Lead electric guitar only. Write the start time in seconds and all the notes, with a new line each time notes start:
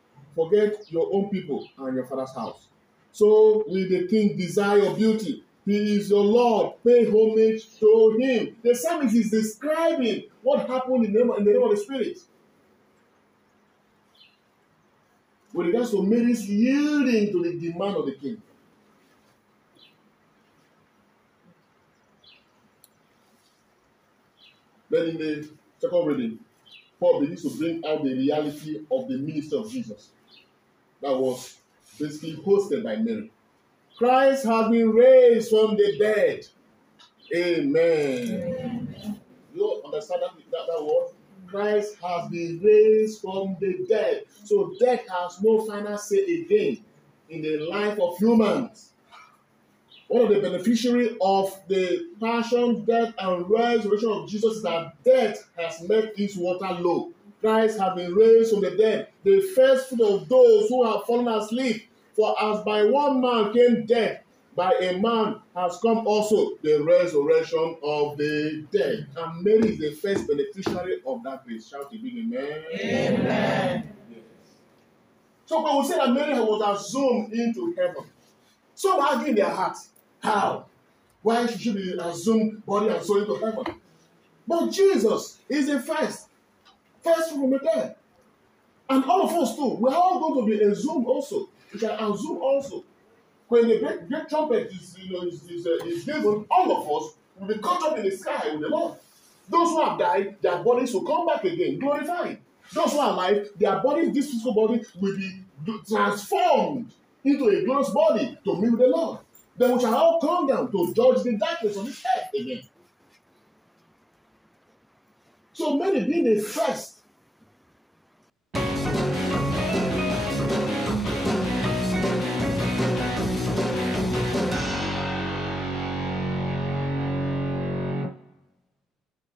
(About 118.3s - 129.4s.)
118.56 C#4 C#5
118.86 F#4 F#5
119.31 C#4 C#5
119.58 D#4 D#5
119.69 E5
119.73 E4
119.98 D#4 D#5
120.27 C#4 C#5
121.64 D#4 D#5
121.94 F#4 F#5
122.42 C#4 C#5
122.62 D#4 D#5
122.82 F#4 F#5
123.00 F#4 F#5
124.52 F#5